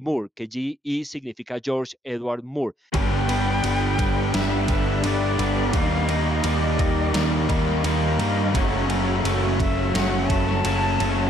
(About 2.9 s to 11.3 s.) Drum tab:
RD |x-x-x-x-x-x-x-x-|x-x-x-x-x-x-x-x-|x-x-x-x-x-x-x-x-|
SD |--------o-------|--------o--o----|--------o--o----|
BD |o-----o---o-----|o-----o---o-----|o-----o---o-----|